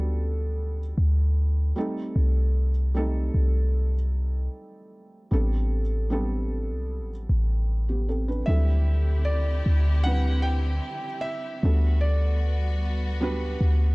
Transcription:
Already playing: D2 G3 B3 D4 F#4 A4
0.98 D2
1.76 G3 A3 C4 D#4 A4
2.16 C2
2.94 G3 A3 C4 D#4 A4
3.34 C2
5.31 A1 G3 B3 C4 D4 A4
6.10 G3 B3 C4 D4 A4
6.70 C2
7.00 A1
7.29 A1
7.89 B3 G4
8.09 C4 A4
8.28 D4 B4
8.46 D2 D3 F#3 C4 D4 E4 G4 A4 E5
8.53 G3
9.25 D5
9.66 D2
10.04 G3 C4 D4 E4 B4 F#5
10.42 G5
11.21 E5
11.62 D2 G3 B3 D4 F#4 A4
12.01 D5
13.21 G3 B3 D4 F#4 B4
13.61 D2

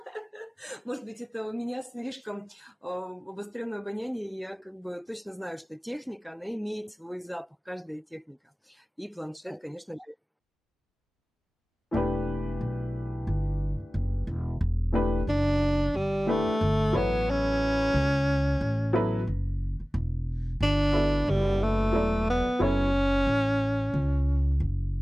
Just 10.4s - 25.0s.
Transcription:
11.91 E1 E3 A3 D4
11.95 G4 B4
12.61 B1
13.27 G1
13.80 muted upright bass stroke
13.94 F#1
14.27 E1
14.61 E1
14.92 E3 A3 D4 G4 B4
15.27 F#1 D4
15.94 G1 G3
16.26 E3 A3 D4 G4 B4
16.47 muted upright bass stroke
16.61 G1
16.93 A1 F#3 B3 E4 A4 C#5
16.97 B3
17.30 C#4
17.94 C#2
18.61 A1
18.93 F#3 B3 E4 A4 B4
19.27 F#1
19.80 muted upright bass stroke
19.94 E1
20.61 G1 D4
20.92 B3 E4 F#4 A4 D5
21.27 F#1 G3
21.63 A3
21.92 E1 F#3 B3 E4 A4 D5
22.30 B3
22.46 muted upright bass stroke
22.59 F#1 F#3 B3 C#4 E4 A4 C#5
23.27 A1
23.94 C#2
24.60 F#1

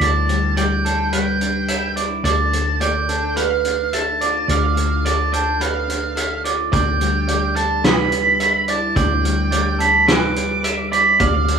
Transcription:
Already playing: G3 D4 E4 B4
0.00 D2 D3 D5 A5, closed hi-hat
0.29 G3, closed hi-hat
0.57 G3 D5 G5, closed hi-hat
0.85 D4 A4, closed hi-hat
1.12 G3 B4 G5, closed hi-hat
1.41 D4, closed hi-hat
1.68 B4 E5, closed hi-hat
1.96 E4 D5, closed hi-hat
2.24 D2 D3 D5 A5, closed hi-hat
2.53 A3, closed hi-hat
2.81 A3 D5 G5, closed hi-hat
3.09 D4 A4, closed hi-hat
3.37 A3 B4 F5, closed hi-hat
3.65 D4, closed hi-hat
3.93 A4 E5 A5, closed hi-hat
4.21 F4 D5, closed hi-hat
4.48 D2 D3 D5 F5, closed hi-hat
4.76 A3, closed hi-hat
5.05 A3 D5 A5, closed hi-hat
5.31 D4 A4 G5, closed hi-hat
5.60 A3 B4 F5, closed hi-hat
5.88 D4, closed hi-hat
6.16 A4 E5, closed hi-hat
6.44 F4 D5, closed hi-hat
6.72 D2 D3 D5 G5, kick, closed hi-hat
7.00 G3, closed hi-hat
7.28 G3 D5, closed hi-hat
7.56 D4 A4 A5, closed hi-hat
7.84 G3 B4 B5, snare, closed hi-hat
8.11 D4, closed hi-hat
8.39 B4 E5, closed hi-hat
8.68 E4 D5 A5, closed hi-hat
8.96 D2 D3 D5 G5, kick, closed hi-hat
9.23 G3, closed hi-hat
9.51 G3 D5, closed hi-hat
9.79 D4 A4 B5, closed hi-hat
10.07 G3 B4 D6, snare, closed hi-hat
10.36 D4, closed hi-hat
10.63 B4 E5, closed hi-hat
10.91 E4 D5 B5, closed hi-hat
11.19 D2 D3 D5 F5, kick, closed hi-hat
11.48 A3, closed hi-hat

